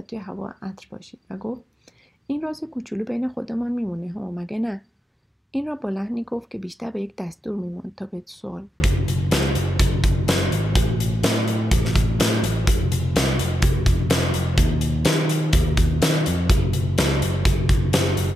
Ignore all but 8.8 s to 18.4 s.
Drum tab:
HH |x-x-x-x-x-x-x-x-|x-x-x-x-x-x-x-x-|x-x-x-x-x-x-x-x-|x-x-x-x-x-x-x-x-|
SD |----o-------o---|----o----o--o---|----o-------o---|----o-------o---|
BD |o-------o-o-----|o-------o-o-----|o-------o-o-----|o-------o-o-----|

HH |x-x-x-x-x-x-x-x-|
SD |----o-------o---|
BD |o-------o-o-----|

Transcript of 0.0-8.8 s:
توی هوا عطر باشید و گفت این راز کوچولو بین خودمان میمونه ها مگه نه؟ این را با لحنی گفت که بیشتر به یک دستور میموند تا به سوال.